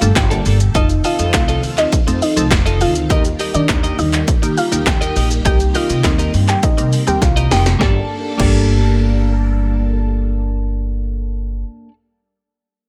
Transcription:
Already playing: string machine A#2 D3 G4 A4
0.01 upright bass G1, synth pluck G3 A3 A#3 D4 A4, muted clean electric guitar stroke, closed hi-hat, shaker
0.16 upright bass G1, synth pluck G4 G5, muted clean electric guitar stroke, kick, snare, clap, closed hi-hat, shaker
0.30 clean electric guitar A#3 D4 A4, closed hi-hat, shaker
0.45 upright bass G1, clean electric guitar A#3 D4 A4, open hi-hat, shaker
0.60 muted clean electric guitar stroke, closed hi-hat, shaker
0.75 upright bass F1, string machine D#3 C4 F4, synth pluck D#4 D#5, clean electric guitar F4 A4 D#5, kick, closed hi-hat, shaker
0.89 muted clean electric guitar stroke, closed hi-hat, shaker
1.04 clean electric guitar F4 A4 D#5, synth pluck F4 F5, open hi-hat, shaker
1.19 upright bass F2, clean electric guitar F4 A4 D#5, closed hi-hat, shaker
1.34 upright bass C2, synth pluck F3 A3 C4 D#4 F4 A4 F5, kick, snare, clap, closed hi-hat, shaker
1.48 clean electric guitar F4 A4 D#5, closed hi-hat, shaker
1.63 upright bass D#2, open hi-hat, shaker
1.78 synth pluck D#4 D#5, muted clean electric guitar stroke, clap, closed hi-hat, shaker
1.92 muted clean electric guitar stroke, muted upright bass stroke, kick, closed hi-hat, shaker
2.07 upright bass F2, synth pluck F3 A3 C4 D#4 A4, muted clean electric guitar stroke, closed hi-hat, shaker
2.22 synth pluck D#4 D#5, open hi-hat, shaker
2.36 upright bass C2, synth pluck F3 A3 C4 D#4 A4, muted clean electric guitar stroke, closed hi-hat, shaker
2.51 upright bass F1, muted clean electric guitar stroke, kick, snare, clap, closed hi-hat, shaker
2.66 clean electric guitar F4 A4 D#5, closed hi-hat, shaker
2.80 upright bass D2, clean electric guitar F4 A4 D#5, synth pluck F4 F5, open hi-hat, shaker
2.95 closed hi-hat, shaker
3.10 upright bass D#2, string machine G3 A#3 G4, synth pluck D#4 D#5, clean electric guitar G4 A#4 D#5, kick, closed hi-hat, shaker
3.25 muted clean electric guitar stroke, closed hi-hat, shaker
3.39 clean electric guitar G4 A#4 D#5, open hi-hat, shaker
3.54 upright bass D#3, synth pluck D4 D5, clean electric guitar G4 A#4 D#5, closed hi-hat, shaker
3.69 upright bass D#2, synth pluck A#3 D#4 G4, kick, snare, clap, closed hi-hat, shaker
3.83 clean electric guitar G4 A#4 D#5, closed hi-hat, shaker
3.98 upright bass D#2, synth pluck D#4 D#5, muted clean electric guitar stroke, open hi-hat, shaker
4.13 muted clean electric guitar stroke, clap, closed hi-hat, shaker
4.28 muted clean electric guitar stroke, muted upright bass stroke, kick, closed hi-hat, shaker
4.42 upright bass D#3, synth pluck A#3 D#4 G4, muted clean electric guitar stroke, closed hi-hat, shaker
4.57 synth pluck F4 F5, open hi-hat, shaker
4.72 upright bass D#2, synth pluck A#3 D#4 G4, muted clean electric guitar stroke, closed hi-hat, shaker
4.86 upright bass D#2, synth pluck G4 G5, muted clean electric guitar stroke, kick, snare, clap, closed hi-hat, shaker
5.01 clean electric guitar G4 A#4 D#5, closed hi-hat, shaker
5.16 upright bass A#1, clean electric guitar G4 A#4 D#5, open hi-hat, shaker
5.30 muted clean electric guitar stroke, closed hi-hat, shaker
5.45 upright bass C2, string machine C4, clean electric guitar G4 A#4 D#5, synth pluck G4 G5, kick, closed hi-hat, shaker
5.60 muted clean electric guitar stroke, closed hi-hat, shaker
5.74 synth pluck F4 F5, clean electric guitar G4 A#4 D#5, open hi-hat, shaker
5.89 upright bass C3, clean electric guitar G4 A#4 D#5, closed hi-hat, shaker
6.04 upright bass D#2, synth pluck G3 A#3 C4 D#4 A#4 D#5, kick, snare, clap, closed hi-hat, shaker
6.19 clean electric guitar G4 A#4 D#5, closed hi-hat, shaker
6.33 upright bass G2, muted clean electric guitar stroke, open hi-hat, shaker
6.48 synth pluck G4 G5, muted clean electric guitar stroke, clap, closed hi-hat, shaker
6.63 synth pluck D#4 D#5, muted clean electric guitar stroke, muted upright bass stroke, kick, closed hi-hat, shaker
6.77 upright bass C3, synth pluck G3 A#3 C4 D#4 A#4, muted clean electric guitar stroke, closed hi-hat, shaker
6.93 open hi-hat, shaker
7.07 upright bass D#2, synth pluck G3 A#3 C4 D#4 G4 G5, muted clean electric guitar stroke, closed hi-hat, shaker
7.22 upright bass C2, synth pluck F4 F5, muted clean electric guitar stroke, kick, snare, closed hi-hat, shaker
7.36 clean electric guitar G4 A#4 D#5, closed hi-hat, shaker
7.51 upright bass F1, clean electric guitar G4 A#4 D#5, synth pluck G4 G5, snare, open hi-hat, shaker
7.66 muted clean electric guitar stroke, snare, closed hi-hat, shaker
7.79 upright bass G1, synth pluck G3 A#3 D4 G4, string machine G3 A#3 D4 A4, clean electric guitar A#3 D4, kick, snare
7.83 synth pluck A4, clean electric guitar A4
8.37 upright bass G1, synth pluck G3 A#3 D4 G4, clean electric guitar A#3 D4, kick, crash
8.41 synth pluck A4, clean electric guitar A4

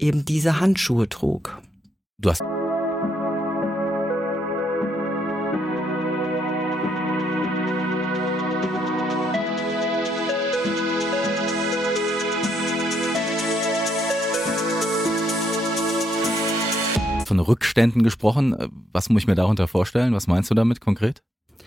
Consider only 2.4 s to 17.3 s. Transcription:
Already playing: grand piano E3 G#3 C#4 E4, supersaw synth E4 G#4 C#5, soft synth lead E5
2.44 open hi-hat, shaker
2.56 shaker
2.68 shaker
2.79 shaker
2.91 open hi-hat, shaker
3.02 grand piano E3 G#3 C#4 E4, shaker
3.15 shaker
3.27 shaker
3.39 open hi-hat, shaker
3.51 shaker
3.61 grand piano E3 G#3 C#4 E4, soft synth lead C#5, shaker
3.75 shaker
3.86 open hi-hat, shaker
3.98 shaker
4.10 soft synth lead B4, shaker
4.22 shaker
4.34 open hi-hat, shaker
4.46 shaker
4.58 soft synth lead B4, shaker
4.70 shaker
4.80 grand piano E3 G#3 C#4 E4, open hi-hat, shaker
4.94 shaker
5.06 shaker
5.17 shaker
5.29 open hi-hat, shaker
5.41 shaker
5.52 grand piano D#3 F#3 B3 D#4, supersaw synth D#4 F#4 B4, shaker
5.65 shaker
5.77 open hi-hat, shaker
5.89 shaker
6.01 shaker
6.13 shaker
6.24 open hi-hat, shaker
6.36 shaker
6.48 shaker
6.60 shaker
6.72 open hi-hat, shaker
6.83 grand piano D#3 F#3 B3 D#4, shaker
6.96 shaker
7.08 shaker
7.20 open hi-hat, shaker
7.32 shaker
7.42 grand piano D#3 F#3 B3 D#4, shaker
7.56 shaker
7.67 open hi-hat, shaker
7.79 shaker
7.91 shaker
8.03 shaker
8.15 open hi-hat, shaker
8.27 shaker
8.39 shaker
8.51 shaker
8.62 grand piano D#3 F#3 B3 F#4, open hi-hat, shaker
8.73 grand piano D#3 F#3 B3 D#4, shaker
8.86 shaker
8.98 shaker
9.10 open hi-hat, shaker
9.22 shaker
9.33 grand piano E3 G#3 B3 E4, supersaw synth E4 G#4 B4, soft synth lead E5, shaker
9.46 shaker
9.58 open hi-hat, shaker
9.70 shaker
9.82 shaker
9.94 shaker
10.05 open hi-hat, shaker
10.17 shaker
10.29 soft synth lead C#5, shaker
10.41 shaker
10.53 soft synth lead B4, open hi-hat, shaker
10.64 grand piano E3 G#3 B3 E4, shaker
10.77 soft synth lead B4, shaker
10.89 shaker
11.01 open hi-hat, shaker
11.13 soft synth lead C#5, shaker
11.23 grand piano E3 G#3 B3 E4, shaker
11.36 shaker
11.48 open hi-hat, shaker
11.60 shaker
11.72 soft synth lead B4, shaker
11.84 shaker
11.96 soft synth lead G#4, open hi-hat, shaker
12.08 shaker
12.20 shaker
12.32 shaker
12.42 grand piano E3 G#3 B3 E4, open hi-hat, shaker
12.56 shaker
12.67 shaker
12.79 shaker
12.91 open hi-hat, shaker
13.03 shaker
13.14 grand piano E3 A3 C#4 E4, supersaw synth E4 A4 C#5, soft synth lead E5, shaker
13.27 shaker
13.39 open hi-hat, shaker
13.51 shaker
13.63 shaker
13.75 shaker
13.86 open hi-hat, shaker
13.98 shaker
14.10 soft synth lead C#5, shaker
14.22 shaker
14.34 soft synth lead B4, open hi-hat, shaker
14.45 grand piano E3 A3 C#4 E4, shaker
14.58 shaker
14.70 shaker
14.82 soft synth lead A4, open hi-hat, shaker
14.94 shaker
15.04 grand piano E3 A3 C#4 E4, soft synth lead E4, shaker
15.17 shaker
15.29 open hi-hat, shaker
15.41 shaker
15.53 shaker
15.65 shaker
15.77 open hi-hat, shaker
15.89 shaker
16.01 reverse cymbal, shaker
16.13 shaker
16.23 grand piano E3 A3 C#4 E4, open hi-hat, shaker
16.36 shaker
16.48 shaker
16.60 shaker
16.72 open hi-hat, shaker
16.84 shaker
16.95 sub bass C#2, grand piano E3 G#3 C#4 E4, supersaw synth E4 G#4 C#5, soft synth lead G#5, kick, snare, riser
17.20 open hi-hat

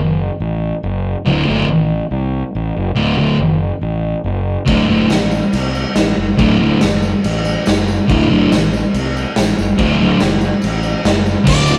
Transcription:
0.00 fingered electric bass F#1
0.40 fingered electric bass A1
0.83 fingered electric bass F#1
1.25 fingered electric bass D1, distorted electric guitar D2 A2 D3
1.46 fingered electric bass F#1, distorted electric guitar D2 A2 D3
1.69 fingered electric bass A1
2.11 fingered electric bass C2
2.55 fingered electric bass A1
2.77 fingered electric bass F#1
2.96 fingered electric bass D1, distorted electric guitar D2 A2 D3
3.17 distorted electric guitar D2 A2 D3
3.39 fingered electric bass F#1
3.81 fingered electric bass A1
4.24 fingered electric bass F#1
4.65 fingered electric bass D1, distorted electric guitar D2 A2 D3, kick, crash
4.88 fingered electric bass F#1, distorted electric guitar D2 A2 D3
5.09 fingered electric bass A1, snare, tambourine, crash
5.31 tambourine
5.53 fingered electric bass C2, tambourine, crash
5.75 tambourine
5.95 fingered electric bass A1, snare, tambourine, crash
6.17 fingered electric bass F#1
6.37 fingered electric bass D1, distorted electric guitar D2 A2 D3, kick, crash
6.58 distorted electric guitar D2 A2 D3
6.81 fingered electric bass F#1, snare, tambourine, crash
7.02 tambourine
7.24 fingered electric bass A1, tambourine, crash
7.45 tambourine
7.66 fingered electric bass F#1, snare, tambourine, crash
7.88 tambourine
8.08 fingered electric bass D1, distorted electric guitar D2 A2 D3, kick, crash
8.30 fingered electric bass F#1, distorted electric guitar D2 A2 D3
8.52 fingered electric bass A1, snare, tambourine, crash
8.73 tambourine
8.94 fingered electric bass C2, tambourine, crash
9.17 tambourine
9.36 fingered electric bass A1, snare, tambourine, crash
9.58 fingered electric bass F#1, tambourine
9.78 fingered electric bass D1, distorted electric guitar D2 A2 D3, kick, tambourine, crash
9.98 distorted electric guitar D2 A2 D3
10.20 fingered electric bass F#1, snare, tambourine, crash
10.41 tambourine
10.62 fingered electric bass A1, tambourine, crash
10.83 tambourine
11.05 fingered electric bass F#1, snare, tambourine, crash
11.26 tambourine
11.44 fingered electric bass D1, distorted electric guitar D2 A2 D3, kick, crash, tambourine
11.49 lead electric guitar D5
11.67 distorted electric guitar D2 A2 D3, ride, tambourine

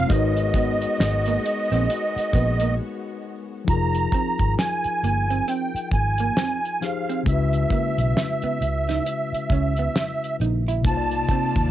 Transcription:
Already playing: tine electric piano C3 A#3 D#4 F4 F5, accordion F5
0.06 tine electric piano G#3 D#4 F#4, string section B3 F#4, accordion D#5, kick
0.10 fingered electric bass G#1, string section G#3, clean electric guitar D#4, tine electric piano A#4 B4, closed hi-hat
0.15 tine electric piano C#5
0.37 closed hi-hat
0.54 clean electric guitar B3, kick, closed hi-hat
0.82 closed hi-hat
1.00 fingered electric bass G#1, snare, closed hi-hat
1.26 clean electric guitar A#3, closed hi-hat
1.46 muted clean electric guitar stroke, closed hi-hat
1.72 fingered electric bass A#1, clean electric guitar C4, closed hi-hat
1.90 muted clean electric guitar stroke, closed hi-hat
2.16 muted fingered electric bass stroke, closed hi-hat
2.33 fingered electric bass A#1, clean electric guitar B3, kick, closed hi-hat
2.60 clean electric guitar A#3, closed hi-hat
3.65 fingered electric bass F1, tine electric piano F3 D#4, kick
3.69 tine electric piano F4 G#4, accordion A#5, closed hi-hat
3.73 tine electric piano A#4
3.94 closed hi-hat
4.12 clean electric guitar C4, kick, closed hi-hat
4.39 fingered electric bass G#1, kick, closed hi-hat
4.58 accordion G#5, muted clean electric guitar stroke, snare, closed hi-hat
4.84 muted fingered electric bass stroke, closed hi-hat
5.03 fingered electric bass G1, clean electric guitar A#3, closed hi-hat
5.30 clean electric guitar C4, closed hi-hat
5.48 clean electric guitar C4, accordion G5, closed hi-hat
5.74 muted fingered electric bass stroke, closed hi-hat
5.92 fingered electric bass G#1, accordion G#5, muted clean electric guitar stroke, kick, closed hi-hat
6.18 clean electric guitar A#3, closed hi-hat
6.37 clean electric guitar C4, snare, closed hi-hat
6.65 closed hi-hat
6.81 tine electric piano F3 D#4 G4 G#4, accordion F5, muted clean electric guitar stroke, snare, closed hi-hat
6.85 tine electric piano C5
7.10 clean electric guitar C4, closed hi-hat
7.23 fingered electric bass C#2, tine electric piano C#3 G#3 C#4, kick, closed hi-hat
7.28 tine electric piano E4 F#4, accordion E5
7.32 tine electric piano B4
7.53 closed hi-hat
7.70 clean electric guitar A#3, kick, closed hi-hat
7.98 fingered electric bass B1, closed hi-hat
8.17 snare, closed hi-hat
8.42 clean electric guitar B3, muted fingered electric bass stroke, closed hi-hat
8.61 fingered electric bass C#2, muted clean electric guitar stroke, closed hi-hat
8.89 clean electric guitar D#4, snare, closed hi-hat
9.06 muted clean electric guitar stroke, closed hi-hat
9.32 muted fingered electric bass stroke, closed hi-hat
9.50 fingered electric bass C#2, clean electric guitar C#4, kick, closed hi-hat
9.76 clean electric guitar B3, closed hi-hat
9.96 muted clean electric guitar stroke, snare, closed hi-hat
10.24 closed hi-hat
10.40 fingered electric bass A#1, clean electric guitar D#4, closed hi-hat
10.68 clean electric guitar E4, closed hi-hat
10.81 fingered electric bass C2, tine electric piano C3 A#3, string section C3 A#3 D#4 F4 D5, kick
10.85 tine electric piano D#4 F4, accordion A5, closed hi-hat
10.90 tine electric piano C5
10.97 tine electric piano D5
11.11 closed hi-hat
11.29 clean electric guitar C4, kick, closed hi-hat
11.56 fingered electric bass D#2, kick, closed hi-hat

